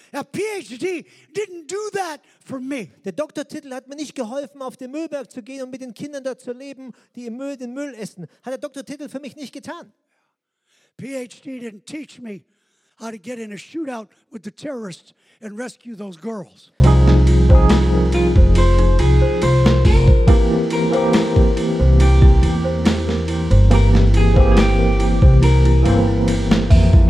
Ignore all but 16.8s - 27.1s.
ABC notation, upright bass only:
X:1
M:4/4
L:1/16
Q:"Swing 16ths" 1/4=70
K:Cphr
V:1 name="Upright bass" clef=bass
C,,6- C,, F,,,3 C,, z C,,2 F,,, z | z6 z C,,3 =E,,4- E,, G,,,- | G,,,6- G,,, C,,3 G,,,4 F,,2 |]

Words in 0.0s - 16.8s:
Now, PhD didn't do that for me. Der Doktortitel hat mir nicht geholfen, auf den Müllberg zu gehen und mit den Kindern dort zu leben, die im Müll den Müll essen. Hat der Doktortitel für mich nicht getan. PhD didn't teach me how to get in a shootout with the terrorists and rescue those girls.